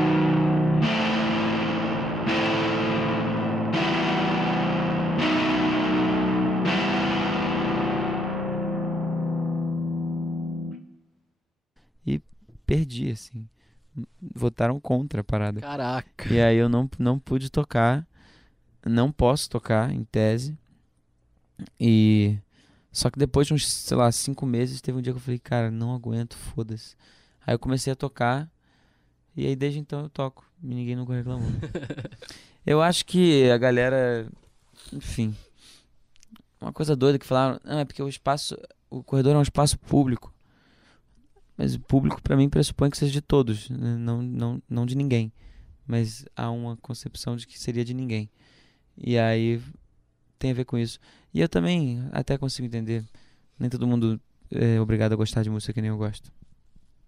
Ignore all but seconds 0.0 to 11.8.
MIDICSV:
0, 0, Header, 1, 2, 480
1, 0, Start_track
1, 0, Key_signature, 1, "minor"
1, 0, Tempo, 726392
1, 560, Time_signature, 4, 2, 24, 8
1, 7769, End_track
2, 0, Start_track
2, 0, Title_t, "Overdriven electric guitar"
2, 0, Program_c, 0, 29
2, 0, Note_on_c, 0, 47, 71
2, 0, Note_on_c, 0, 51, 66
2, 0, Note_on_c, 0, 54, 75
2, 0, Note_on_c, 0, 59, 72
2, 0, Note_on_c, 0, 63, 79
2, 0, Note_on_c, 0, 69, 76
2, 538, Note_off_c, 0, 47, 0
2, 540, Note_on_c, 0, 45, 104
2, 544, Note_off_c, 0, 51, 0
2, 546, Note_off_c, 0, 54, 0
2, 546, Note_off_c, 0, 59, 0
2, 547, Note_on_c, 0, 52, 96
2, 549, Note_off_c, 0, 63, 0
2, 549, Note_on_c, 0, 57, 97
2, 552, Note_off_c, 0, 69, 0
2, 555, Note_on_c, 0, 64, 104
2, 556, Note_on_c, 0, 60, 93
2, 559, Note_on_c, 0, 69, 102
2, 1489, Note_off_c, 0, 45, 0
2, 1497, Note_on_c, 0, 45, 68
2, 1498, Note_off_c, 0, 52, 0
2, 1504, Note_off_c, 0, 60, 0
2, 1506, Note_off_c, 0, 57, 0
2, 1506, Note_off_c, 0, 64, 0
2, 1506, Note_on_c, 0, 52, 72
2, 1511, Note_off_c, 0, 69, 0
2, 1512, Note_on_c, 0, 60, 83
2, 1513, Note_on_c, 0, 57, 90
2, 1514, Note_on_c, 0, 64, 84
2, 1520, Note_on_c, 0, 69, 77
2, 2456, Note_off_c, 0, 52, 0
2, 2460, Note_off_c, 0, 45, 0
2, 2464, Note_on_c, 0, 52, 100
2, 2467, Note_off_c, 0, 57, 0
2, 2468, Note_off_c, 0, 60, 0
2, 2469, Note_off_c, 0, 64, 0
2, 2470, Note_on_c, 0, 55, 101
2, 2472, Note_off_c, 0, 69, 0
2, 2477, Note_on_c, 0, 59, 101
2, 2483, Note_on_c, 0, 64, 113
2, 3423, Note_off_c, 0, 52, 0
2, 3426, Note_on_c, 0, 47, 82
2, 3427, Note_off_c, 0, 55, 0
2, 3431, Note_off_c, 0, 59, 0
2, 3432, Note_on_c, 0, 54, 93
2, 3434, Note_off_c, 0, 64, 0
2, 3440, Note_on_c, 0, 57, 94
2, 3446, Note_on_c, 0, 63, 93
2, 4385, Note_off_c, 0, 47, 0
2, 4388, Note_off_c, 0, 54, 0
2, 4392, Note_off_c, 0, 57, 0
2, 4394, Note_on_c, 0, 52, 93
2, 4395, Note_off_c, 0, 63, 0
2, 4402, Note_on_c, 0, 55, 100
2, 4413, Note_on_c, 0, 59, 103
2, 4421, Note_on_c, 0, 64, 107
2, 7069, Note_off_c, 0, 52, 0
2, 7078, Note_off_c, 0, 55, 0
2, 7088, Note_off_c, 0, 59, 0
2, 7096, Note_off_c, 0, 64, 0
2, 7769, End_track
0, 0, End_of_file